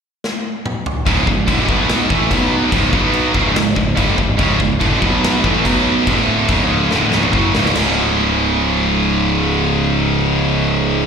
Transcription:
0.24 snare
0.66 mid tom
0.86 floor tom
1.06 C#1 C#2 G#2 C#3, kick, crash
1.27 C#1 C#2 G#2, kick
1.47 D1 D2 A2 D3, kick, crash
1.68 B1 B2 F#3 B3, kick
1.89 snare, crash
2.10 A1 A2 E3 A3, kick
2.31 B1 B2 F#3 B3, kick, crash
2.72 C#1 C#2 G#2 C#3, kick, crash
2.93 B1 B2 F#3 B3, kick
3.14 crash
3.34 C#1 C#2 G#2 C#3, kick
3.56 C#1 C#2 G#2, snare, crash
3.76 C#1 C#2 G#2, kick
3.96 G1 G2 D3 G3, kick, crash
4.18 C#1 C#2 G#2, kick
4.38 C#1 C#2 G#2 C#3, kick, crash
4.60 C#1 C#2 G#2, kick
4.80 D1 D2 A2 D3, kick, crash
5.00 B1 B2 F#3 B3, kick
5.24 snare, crash
5.43 A1 A2 E3 A3, kick
5.64 B1 B2 F#3 B3, kick, crash
6.07 D1 D2 A2 D3, kick, crash
6.48 C#1 C#2 G#2 C#3, kick, crash
6.91 D1 D2 A2 D3, snare
7.12 C#1 C#2 G#2 C#3, snare
7.23 mid tom
7.33 F#1 F#2 C#3 F#3, kick
7.54 C#1 C#2 G#2 C#3, snare
7.66 snare
7.74 C#1 C#2 G#2 C#3, snare, crash

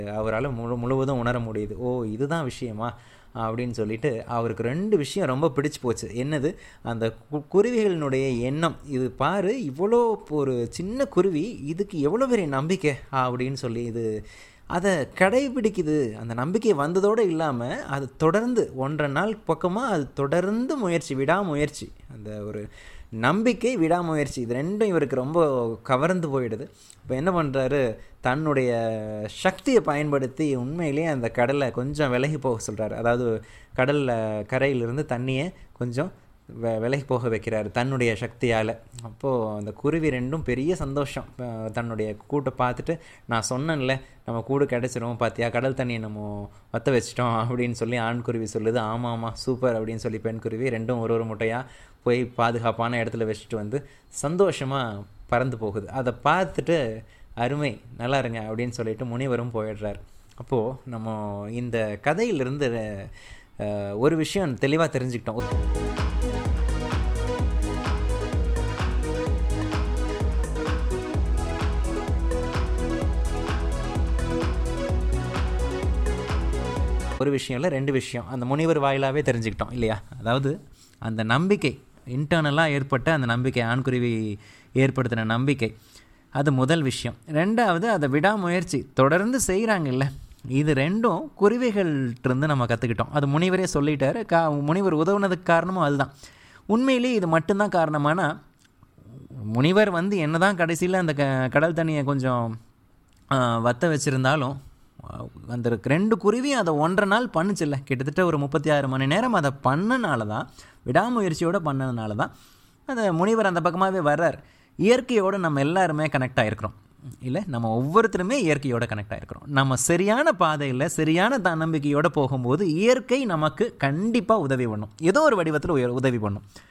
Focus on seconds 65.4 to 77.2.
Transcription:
65.51 G#1 B3 D#4 G#4, kick, closed hi-hat
65.63 closed hi-hat
65.75 G#1 B3 D#4 G#4, open hi-hat
65.87 closed hi-hat
65.98 G#1 B3 D#4 G#4, kick, clap, closed hi-hat
66.10 closed hi-hat
66.22 G#1 B3 D#4 B4, open hi-hat
66.33 B3 D#4 G#4, closed hi-hat
66.45 G#1 A#4, kick, closed hi-hat
66.57 clap, closed hi-hat
66.68 G#1 B3 D#4 A#4, cross-stick, open hi-hat
66.80 B3 D#4 A#4, closed hi-hat
66.92 G#1 B3 D#4 F#4, kick, clap, closed hi-hat
67.04 closed hi-hat
67.15 G#1 B3 D#4 A#4, open hi-hat
67.27 B3 D#4 B4, closed hi-hat
67.39 G#1 B3 D#4 G#4, kick, closed hi-hat
67.51 closed hi-hat
67.62 G#1 B3 D#4 G#4, open hi-hat
67.74 closed hi-hat
67.86 G#1 D#4 G#4, kick, clap, closed hi-hat
67.97 closed hi-hat
68.09 G#1 B3 D#4 B4, open hi-hat
68.21 B3 D#4 G#4, closed hi-hat
68.32 G#1 B3 D#4 A#4, kick, closed hi-hat
68.44 closed hi-hat
68.56 G#1 B3 D#4 A#4, cross-stick, open hi-hat
68.68 B3 D#4 A#4, closed hi-hat
68.79 G#1 B3 D#4 F#4, kick, clap, closed hi-hat
68.91 closed hi-hat
69.03 G#1 B3 D#4 A#4, open hi-hat
69.14 B3 D#4 B4, closed hi-hat
69.26 G#1 B3 D#4 G#4, kick, closed hi-hat
69.38 closed hi-hat
69.50 G#1 B3 D#4 G#4, open hi-hat
69.62 cross-stick, closed hi-hat
69.73 G#1 B3 D#4 G#4, kick, clap, closed hi-hat
69.85 closed hi-hat
69.97 G#1 B3 D#4 B4, open hi-hat
70.08 B3 D#4 G#4, closed hi-hat
70.20 G#1 B3 D#4 A#4, kick, closed hi-hat
70.32 clap, closed hi-hat
70.44 G#1, cross-stick, open hi-hat
70.55 B3 D#4 A#4, closed hi-hat
70.67 G#1 B3 D#4 B4, kick, clap, closed hi-hat
70.79 closed hi-hat
70.90 G#1 B3 D#4 F#4, open hi-hat
71.02 closed hi-hat
71.14 E1 G#4, kick, closed hi-hat
71.26 closed hi-hat
71.37 E1 B3 E4 G#4, open hi-hat
71.49 closed hi-hat
71.61 E1 B3 E4 G#4, kick, clap, closed hi-hat
71.73 closed hi-hat
71.84 E1 B3 E4 C#5, open hi-hat
71.96 B3 E4 G#4, closed hi-hat
72.08 E1 B3 E4 B4, kick, closed hi-hat
72.19 closed hi-hat
72.31 E1 B3 E4 B4, cross-stick, open hi-hat
72.43 B3 E4 B4, closed hi-hat
72.54 E1 B3 E4 F#4, kick, clap, closed hi-hat
72.66 closed hi-hat
72.78 E1 B3 E4 B4, open hi-hat
72.90 B3 E4 C#5, closed hi-hat
73.01 E1 B3 E4 G#4, kick, closed hi-hat
73.13 closed hi-hat
73.25 E1 B3 E4 G#4, open hi-hat
73.37 closed hi-hat
73.48 E1 E4 G#4, kick, clap, closed hi-hat
73.60 closed hi-hat
73.72 E1 B3 E4 C#5, open hi-hat
73.83 B3 E4 G#4, closed hi-hat
73.95 E1 B3 E4 B4, kick, closed hi-hat
74.07 clap, closed hi-hat
74.18 E1 B3 E4 B4, cross-stick, open hi-hat
74.30 B3 E4 B4, closed hi-hat
74.42 E1 B3 E4 F#4, kick, clap, closed hi-hat
74.54 closed hi-hat
74.65 E1 B3 E4 B4, open hi-hat
74.77 B3 E4 C#5, closed hi-hat
74.89 B1 B3 C#4 F#4, kick, closed hi-hat
75.01 closed hi-hat
75.12 B1 B3 C#4 F#4, open hi-hat
75.24 closed hi-hat
75.36 B1 B3 C#4 F#4, kick, clap, closed hi-hat
75.48 closed hi-hat
75.59 B1 B3 C#4 B4, open hi-hat
75.71 B3 C#4 F#4, closed hi-hat
75.83 B1 B3 C#4 G#4, kick, closed hi-hat
75.94 closed hi-hat
76.06 B1 B3 C#4 G#4, cross-stick, open hi-hat
76.18 B3 C#4 G#4, closed hi-hat
76.29 B1 B3 C#4 E4, kick, clap, closed hi-hat
76.41 closed hi-hat
76.53 B1 B3 C#4 G#4, open hi-hat
76.64 B3 C#4 B4, closed hi-hat
76.76 B1 B3 C#4 F#4, kick, closed hi-hat
76.88 closed hi-hat
77.00 B1 B3 C#4 F#4, open hi-hat
77.12 cross-stick, closed hi-hat

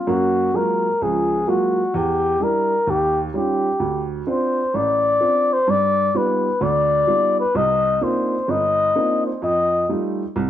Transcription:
Already playing: F4
0.07 F#2 A#3 F#4
0.54 F#3 G#3 A#3 F4 A#4
1.01 C#2 F3 G#4
1.47 F#3 G#3 A#3 F4 F#4
1.94 E2 G4
2.40 G3 D4 E4 A#4
2.87 D#2 G4
3.34 G3 C#4 D#4 F4 G4
3.80 D2
4.27 C4 D4 F4 C5
4.74 A1 D5
5.20 C4 D4 F4
5.53 C5
5.67 G2 D5
6.15 G3 B3 D#4 F4 B4
6.61 D2 D3 D5
7.07 G3 B3 D#4 F4
7.40 B4
7.55 C2 C3 D#5
8.01 A#3 C4 D4 D#4 F4 C5
8.48 G1 D#5
8.95 A#3 C4 D4 D#4 F4
9.27 C5
9.42 F2 D#5
9.89 G3 A3 D#4 F4
10.36 C2

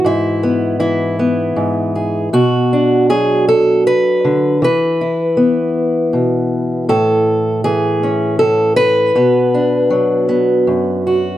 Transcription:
Already playing: E3
0.05 G#2 E4
0.43 B3
0.80 E3 E4
1.19 B3
1.56 G#2
1.95 G#4
2.33 B2 F#4
2.73 D4
3.09 F#3 G#4
3.49 A4
3.87 B4
4.25 D3
4.62 E3 B4
5.01 E4
5.37 B3
6.13 B2
6.89 A2 A4
7.64 E3 G#4
8.03 C#4
8.39 A2 A4
8.76 B4
9.15 B2 B3
9.54 D4
9.90 F#3
10.29 B3
10.67 F#2
11.07 F#4

